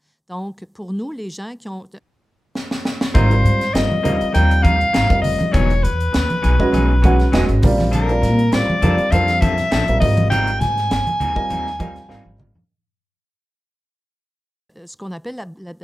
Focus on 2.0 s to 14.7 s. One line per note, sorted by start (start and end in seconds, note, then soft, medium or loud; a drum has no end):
2.55 snare medium
2.71 snare medium
2.85 snare medium
3.01 snare medium
3.14 3.46 G#1 medium
3.14 3.24 G3 medium
3.14 3.33 G3 medium
3.14 3.24 C4 medium
3.14 3.33 C4 medium
3.14 3.33 D#4 medium
3.14 3.25 F4 medium
3.14 3.25 A#4 medium
3.14 3.33 A#4 medium
3.14 3.75 C5 medium
3.14 3.25 D#5 medium
3.14 kick medium
3.14 closed hi-hat medium
3.14 low conga medium
3.30 3.59 G3 medium
3.30 3.60 C4 medium
3.30 3.60 F4 medium
3.30 3.60 A#4 medium
3.30 3.60 C5 medium
3.30 closed hi-hat soft
3.44 3.68 G#2 medium
3.44 muted clean electric guitar stroke soft
3.44 closed hi-hat medium
3.61 snare soft
3.61 closed hi-hat soft
3.74 3.87 G1 medium
3.74 3.95 G3 medium
3.74 3.95 C4 medium
3.74 3.95 F4 soft
3.74 3.95 A#4 medium
3.74 4.34 D#5 medium
3.74 3.95 D#5 medium
3.74 muted clean electric guitar stroke soft
3.74 snare medium
3.74 closed hi-hat medium
3.90 muted clean electric guitar stroke soft
3.90 high conga medium
4.03 4.17 D#2 medium
4.03 4.19 G3 medium
4.03 4.24 G3 medium
4.03 4.18 C4 medium
4.03 4.24 C4 medium
4.03 4.18 D#4 medium
4.03 4.24 F4 medium
4.03 4.18 A#4 medium
4.03 4.24 A#4 medium
4.03 4.25 D#5 medium
4.03 closed hi-hat medium
4.03 low conga medium
4.19 muted clean electric guitar stroke soft
4.19 muted upright bass stroke soft
4.19 closed hi-hat soft
4.33 4.82 D#2 medium
4.33 4.52 G3 medium
4.33 4.83 G3 medium
4.33 4.52 C4 medium
4.33 4.84 C4 medium
4.33 4.53 D#4 medium
4.33 4.84 F4 medium
4.33 4.84 A#4 medium
4.33 4.53 A#4 medium
4.33 4.84 D#5 medium
4.33 4.65 G5 medium
4.33 closed hi-hat medium
4.33 high conga medium
4.51 closed hi-hat soft
4.62 4.79 G3 soft
4.62 4.78 C4 medium
4.62 4.78 D#4 medium
4.62 4.78 A#4 medium
4.62 5.21 F5 medium
4.62 kick medium
4.62 closed hi-hat soft
4.62 high conga medium
4.79 muted clean electric guitar stroke soft
4.79 closed hi-hat soft
4.93 5.07 G#1 medium
4.93 5.09 G3 medium
4.93 5.08 C4 medium
4.93 5.08 D#4 medium
4.93 5.08 A#4 medium
4.93 snare medium
4.93 closed hi-hat medium
5.09 5.34 F1 medium
5.09 5.54 G3 medium
5.09 5.54 C4 medium
5.09 5.54 F4 soft
5.09 5.54 A#4 medium
5.09 5.55 D#5 medium
5.09 muted clean electric guitar stroke soft
5.09 kick medium
5.09 closed hi-hat soft
5.22 5.54 D#5 medium
5.22 muted clean electric guitar stroke soft
5.22 open hi-hat medium
5.22 low conga medium
5.39 muted clean electric guitar stroke soft
5.39 closed hi-hat soft
5.39 high conga medium
5.52 5.85 E1 loud
5.52 5.71 F#3 medium
5.52 5.72 B3 medium
5.52 5.72 D#4 medium
5.52 5.72 G#4 medium
5.52 5.85 C#5 medium
5.52 kick medium
5.52 closed hi-hat medium
5.52 low conga soft
5.70 closed hi-hat soft
5.82 6.08 E2 medium
5.82 7.63 B4 medium
5.82 muted clean electric guitar stroke soft
5.82 closed hi-hat medium
6.00 closed hi-hat soft
6.12 6.27 D#2 medium
6.12 muted clean electric guitar stroke soft
6.12 snare medium
6.12 closed hi-hat medium
6.29 muted clean electric guitar stroke soft
6.29 muted upright bass stroke soft
6.29 closed hi-hat soft
6.29 high conga medium
6.42 6.57 B1 medium
6.42 6.59 F#3 medium
6.42 6.57 B3 medium
6.42 6.57 D#4 medium
6.42 6.57 G#4 medium
6.42 closed hi-hat medium
6.58 6.89 G#3 medium
6.58 6.89 C#4 medium
6.58 6.89 F#4 medium
6.58 6.89 B4 medium
6.58 6.89 D#5 medium
6.58 muted clean electric guitar stroke soft
6.58 muted upright bass stroke soft
6.58 kick medium
6.72 7.21 B1 medium
6.72 6.92 F#3 medium
6.72 6.92 B3 medium
6.72 6.92 D#4 medium
6.72 6.92 G#4 medium
6.72 closed hi-hat medium
6.72 high conga soft
7.02 7.19 F#3 medium
7.02 7.24 G#3 medium
7.02 7.18 B3 medium
7.02 7.24 C#4 medium
7.02 7.18 D#4 medium
7.02 7.24 F#4 medium
7.02 7.17 G#4 medium
7.02 7.24 B4 medium
7.02 7.25 F#5 medium
7.02 kick medium
7.02 closed hi-hat soft
7.02 high conga medium
7.18 muted clean electric guitar stroke soft
7.18 snare soft
7.18 closed hi-hat soft
7.32 7.46 E1 medium
7.32 7.49 F#3 medium
7.32 7.64 G#3 medium
7.32 7.48 B3 medium
7.32 7.64 C#4 medium
7.32 7.48 D#4 medium
7.32 7.64 F#4 medium
7.32 7.47 G#4 medium
7.32 7.64 B4 medium
7.32 7.64 D#5 medium
7.32 snare medium
7.32 closed hi-hat medium
7.48 7.60 G#1 medium
7.48 muted clean electric guitar stroke soft
7.48 closed hi-hat soft
7.62 8.24 A#1 medium
7.62 8.00 G3 medium
7.62 8.00 C4 medium
7.62 8.00 F4 medium
7.62 8.00 A#4 medium
7.62 8.00 D5 medium
7.62 muted clean electric guitar stroke soft
7.62 kick medium
7.62 open hi-hat medium
7.62 low conga medium
7.78 muted clean electric guitar stroke soft
7.78 snare soft
7.78 high conga medium
7.91 8.11 F3 medium
7.91 8.11 C4 medium
7.91 8.11 D4 medium
7.91 8.11 A4 medium
7.91 8.55 A#4 medium
7.91 closed hi-hat medium
7.91 low conga medium
8.09 8.38 G3 medium
8.09 8.38 C4 medium
8.09 8.39 F4 medium
8.09 8.39 A#4 medium
8.09 8.39 D5 medium
8.09 closed hi-hat soft
8.22 8.47 A#2 medium
8.22 muted clean electric guitar stroke soft
8.22 snare soft
8.22 closed hi-hat medium
8.39 closed hi-hat soft
8.51 8.65 A1 medium
8.51 8.73 G3 medium
8.51 8.74 C4 medium
8.51 8.74 F4 medium
8.51 8.74 A#4 medium
8.51 8.74 C5 medium
8.51 9.13 D5 medium
8.51 muted clean electric guitar stroke soft
8.51 snare medium
8.51 closed hi-hat medium
8.67 muted clean electric guitar stroke soft
8.67 muted upright bass stroke soft
8.67 high conga medium
8.82 8.95 F2 medium
8.82 8.98 F3 medium
8.82 9.03 G3 medium
8.82 8.97 C4 medium
8.82 9.03 C4 medium
8.82 8.97 D4 medium
8.82 9.03 F4 medium
8.82 8.97 A4 medium
8.82 9.03 A#4 medium
8.82 9.03 D5 medium
8.82 closed hi-hat medium
8.82 low conga medium
8.98 muted clean electric guitar stroke soft
8.98 muted upright bass stroke soft
8.98 closed hi-hat soft
9.10 9.60 F2 medium
9.10 9.30 F3 medium
9.10 9.62 G3 medium
9.10 9.31 C4 medium
9.10 9.62 C4 medium
9.10 9.31 D4 medium
9.10 9.62 F4 medium
9.10 9.31 A4 medium
9.10 9.62 A#4 medium
9.10 9.63 C5 medium
9.10 9.42 F5 medium
9.10 closed hi-hat medium
9.10 high conga medium
9.28 snare soft
9.28 closed hi-hat soft
9.41 9.57 F3 medium
9.41 9.57 C4 medium
9.41 9.57 D4 medium
9.41 9.56 A4 medium
9.41 9.99 E5 medium
9.41 kick medium
9.41 closed hi-hat medium
9.41 high conga medium
9.58 muted clean electric guitar stroke soft
9.58 snare soft
9.58 closed hi-hat soft
9.71 9.85 A#1 medium
9.71 9.87 F3 medium
9.71 9.86 C4 medium
9.71 9.86 D4 medium
9.71 9.85 A4 medium
9.71 snare medium
9.71 closed hi-hat medium
9.87 9.99 A#1 medium
9.87 10.01 G3 medium
9.87 10.01 C4 medium
9.87 10.02 F4 soft
9.87 10.02 A#4 medium
9.87 10.03 E5 medium
9.87 muted clean electric guitar stroke soft
9.87 closed hi-hat soft
10.00 10.62 G#1 medium
10.00 10.98 G3 medium
10.00 10.98 C4 medium
10.00 10.98 F4 medium
10.00 10.98 A#4 medium
10.00 10.29 D#5 medium
10.00 10.98 D#5 medium
10.00 muted clean electric guitar stroke soft
10.00 kick medium
10.00 open hi-hat medium
10.00 low conga medium
10.17 muted clean electric guitar stroke soft
10.17 closed hi-hat soft
10.17 high conga medium
10.30 10.49 G3 medium
10.30 10.50 C4 medium
10.30 10.50 D#4 medium
10.30 10.50 A#4 medium
10.30 10.61 G5 medium
10.30 closed hi-hat medium
10.30 low conga medium
10.47 closed hi-hat soft
10.60 10.85 G#2 medium
10.60 12.39 G#5 medium
10.60 muted clean electric guitar stroke soft
10.60 snare soft
10.60 closed hi-hat medium
10.60 low conga medium
10.77 snare soft
10.77 closed hi-hat soft
10.90 11.03 G1 medium
10.90 muted clean electric guitar stroke soft
10.90 snare loud
10.90 closed hi-hat medium
11.06 muted clean electric guitar stroke soft
11.06 muted upright bass stroke soft
11.06 closed hi-hat soft
11.06 high conga medium
11.20 11.33 D#2 medium
11.20 11.36 G3 medium
11.20 11.35 C4 medium
11.20 11.34 D#4 medium
11.20 11.34 A#4 medium
11.20 closed hi-hat medium
11.20 low conga medium
11.35 11.65 G3 medium
11.35 11.65 C4 medium
11.35 11.65 F4 medium
11.35 11.65 A#4 medium
11.35 11.65 D#5 medium
11.35 muted clean electric guitar stroke soft
11.35 muted upright bass stroke soft
11.35 kick medium
11.50 11.98 D#2 medium
11.50 11.69 G3 medium
11.50 11.69 C4 medium
11.50 11.69 D#4 medium
11.50 11.69 A#4 medium
11.50 closed hi-hat medium
11.50 high conga medium
11.67 snare soft
11.79 11.95 G3 medium
11.79 12.00 G3 medium
11.79 11.95 C4 medium
11.79 12.00 C4 medium
11.79 11.94 D#4 medium
11.79 12.00 F4 medium
11.79 12.00 A#4 medium
11.79 11.94 A#4 medium
11.79 12.00 D#5 medium
11.79 12.08 G5 medium
11.79 kick medium
11.79 closed hi-hat soft
11.79 high conga medium
11.96 muted clean electric guitar stroke soft
11.96 snare soft
11.96 closed hi-hat soft
12.08 12.22 G#1 medium
12.08 12.49 G3 medium
12.08 12.25 G3 medium
12.08 12.49 C4 medium
12.08 12.25 C4 medium
12.08 12.25 D#4 medium
12.08 12.49 F4 medium
12.08 12.49 A#4 medium
12.08 12.25 A#4 medium
12.08 12.49 F5 medium
12.08 snare soft
12.25 12.49 G#1 medium
12.25 muted clean electric guitar stroke soft
12.25 high conga medium
12.38 12.66 D#5 medium
12.38 muted clean electric guitar stroke soft
12.38 mid tom medium
12.38 low conga medium
12.55 muted clean electric guitar stroke soft
12.55 floor tom medium
12.55 high conga medium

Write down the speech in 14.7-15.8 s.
ce qu'on appelle